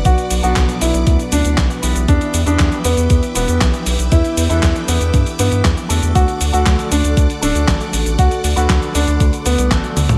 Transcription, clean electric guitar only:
\new Staff \with { instrumentName = "Clean electric guitar" } { \time 4/4 \key e \minor \tempo 4 = 118 <b, fis b d' fis'>8. <b, fis b d' a'>2~ <b, fis b d' a'>8. <e b d' e' g'>8~ | <e b d' e' g'>8. <e b d' e' g'>4.~ <e b d' e' g'>16 <e b d' e' g'>4.~ | <e b d' e' g'>8. <e b d' e' a'>2~ <e b d' e' a'>8. <d a d' fis' a'>8~ | <d a d' fis' a'>8. <d a d' fis' a'>4.~ <d a d' fis' a'>16 <d a d' fis' a'>4.~ |
<d a d' fis' a'>8. <d a d' fis' b'>2~ <d a d' fis' b'>16 <d a d' fis' a'>4 | }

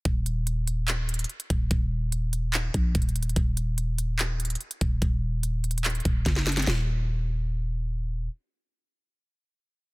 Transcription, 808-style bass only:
\new Staff \with { instrumentName = "808-style bass" } { \clef bass \time 4/4 \key ees \minor \tempo 4 = 145 ees,,2. r8 ees,,8 | ees,,2~ ees,,8 bes,,8 ees,,4 | ees,,2. r8 ees,,8 | ees,,2~ ees,,8 ees,,8 ges,,4 |
ees,,1 | r1 | }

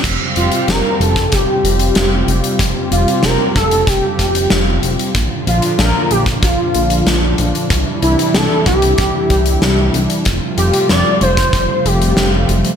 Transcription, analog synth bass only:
\new Staff \with { instrumentName = "Analog synth bass" } { \clef bass \time 4/4 \key f \major \tempo 4 = 94 f,,8 f,,8 f,,8 f,,8 f,,8 f,,8 f,,8 f,,8 | f,,8 f,,8 f,,8 f,,8 f,,8 f,,8 f,,8 f,,8 | bes,,8 bes,,8 bes,,8 bes,,8 bes,,8 bes,,8 bes,,8 bes,,8 | c,8 c,8 c,8 c,8 c,8 c,8 c,8 c,8 |
f,,8 f,,8 f,,8 f,,8 f,,8 f,,8 f,,8 f,,8 | }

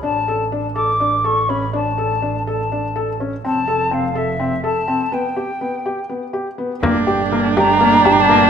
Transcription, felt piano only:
\new Staff \with { instrumentName = "Felt piano" } { \time 7/8 \key g \lydian \tempo 4 = 124 d'8 a'8 d'8 a'8 d'8 a'8 cis'8 | d'8 a'8 d'8 a'8 d'8 a'8 cis'8 | c'8 a'8 c'8 a'8 c'8 a'8 c'8 | b8 g'8 b8 g'8 b8 g'8 b8 |
bes8 g'8 bes8 g'8 bes8 g'8 bes8 | }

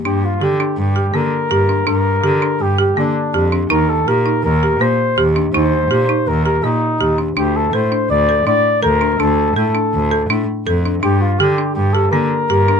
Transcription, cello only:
\new Staff \with { instrumentName = "Cello" } { \clef bass \time 5/4 \key g \minor \tempo 4 = 164 g,4 d8 r8 g,4 d8 r8 g,4 | g,4 d8 r8 g,4 d8 r8 f,4 | ees,4 bes,8 r8 ees,4 bes,8 r8 ees,4 | ees,4 bes,8 r8 ees,4 bes,8 r8 ees,4 |
d,4 a,8 r8 d,4 a,8 r8 d,4 | d,4 a,8 r8 d,4 a,8 r8 f,4 | g,4 d8 r8 g,4 d8 r8 g,4 | }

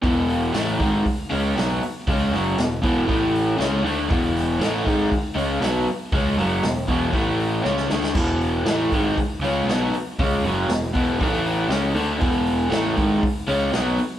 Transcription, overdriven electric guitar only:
\new Staff \with { instrumentName = "Overdriven electric guitar" } { \clef bass \time 4/4 \key e \mixolydian \tempo 4 = 118 <e, b, e>4 <a, e a>8 <gis, dis gis>8 r8 <cis gis cis'>8 <b, fis b>8 r8 | <cis gis cis'>8 <fis, cis fis>8 <e, b,>8 <e, b, e>8 <a, e a>4 <cis gis cis'>8 <d a d'>8 | <e, b, e>4 <a, e a>8 <gis, dis gis>8 r8 <cis gis cis'>8 <b, fis b>8 r8 | <cis gis cis'>8 <fis, cis fis>8 <e, b,>8 <e, b, e>8 <a, e a>4 <cis gis cis'>8 <d a d'>8 |
<e, b, e>4 <a, e a>8 <gis, dis gis>8 r8 <cis gis cis'>8 <b, fis b>8 r8 | <cis gis cis'>8 <fis, cis fis>8 <e, b,>8 <e, b, e>8 <a, e a>4 <cis gis cis'>8 <d a d'>8 | <e, b, e>4 <a, e a>8 <gis, dis gis>8 r8 <cis gis cis'>8 <b, fis b>8 r8 | }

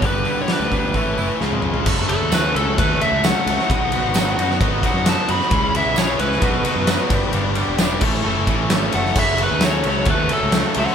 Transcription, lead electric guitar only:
\new Staff \with { instrumentName = "Lead electric guitar" } { \time 4/4 \key fis \dorian \tempo 4 = 132 b'8. cis''16 b'2 r4 | r8 a'8 b'8 a'8 b'8 e''8 fis''4~ | fis''2 r8 fis''8 a''8 b''8~ | b''8 e''8 cis''8 b'2~ b'8~ |
b'8 r2. fis''8 | e''8 b'8 cis''4 b'8 a'8 r8 <a' fis''>8 | }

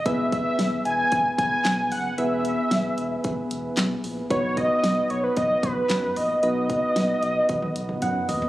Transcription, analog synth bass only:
\new Staff \with { instrumentName = "Analog synth bass" } { \clef bass \time 4/4 \key e \lydian \tempo 4 = 113 e,,4 e,,8 e,,8 e,,8 e,,8 b,,8 fis,,8 | e,,4 e,,8 e,,8 e,,8 e,,8 b,,8 ais,,8 | b,,4 b,,8 b,,8 b,,8 b,,8 fis,8 ais,,8 | b,,4 b,,8 b,,8 b,,8 b,,8 fis,8 dis,8 | }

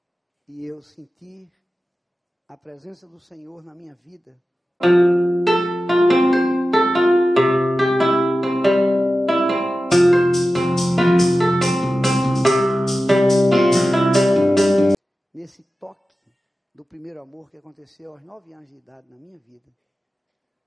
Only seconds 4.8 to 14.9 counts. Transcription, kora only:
\new Staff \with { instrumentName = "Kora" } { \time 12/8 \key f \lydian \tempo 4. = 95 << { c'8 r4 a'4 f'4 c''4. f'4~ | f'8 r8 g'8 e'4 c'4. r4 c'4~ | c'8 c''4. r8 b'4 a'4. r4 | r2 r8 f'4 e'4. r4 | } \\ { f4 r8 a'4 r8 c'4 r8 a'4 r8 | c4 r8 e'4 r8 g4 r8 e'4 r8 | f4 r8 c'4 f'4 r8 c'4 c'4 | c4 r8 g4 c'4 r8 g4 g4 | } >> }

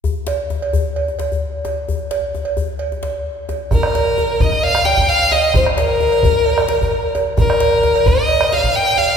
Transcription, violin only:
\new Staff \with { instrumentName = "Violin" } { \time 4/4 \key bes \mixolydian \tempo 4 = 131 r1 | r1 | bes'4. ees''8 f''8 g''8 f''8 ees''8 | c''8 bes'2. r8 |
bes'4. ees''4 f''8 g''8 f''8 | }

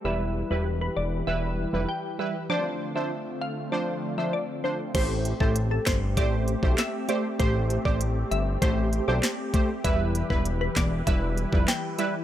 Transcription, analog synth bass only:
\new Staff \with { instrumentName = "Analog synth bass" } { \clef bass \time 4/4 \key a \minor \tempo 4 = 98 e,,8. e,,8. e,,8 e,,8. f,,16 r4 | r1 | a,,8. a,,8. g,,8 a,,8. b,,16 r4 | a,,8. a,,8. g,,8 a,,8. b,,16 r4 |
e,,8. e,,8. e,,8 e,,8. f,,16 r4 | }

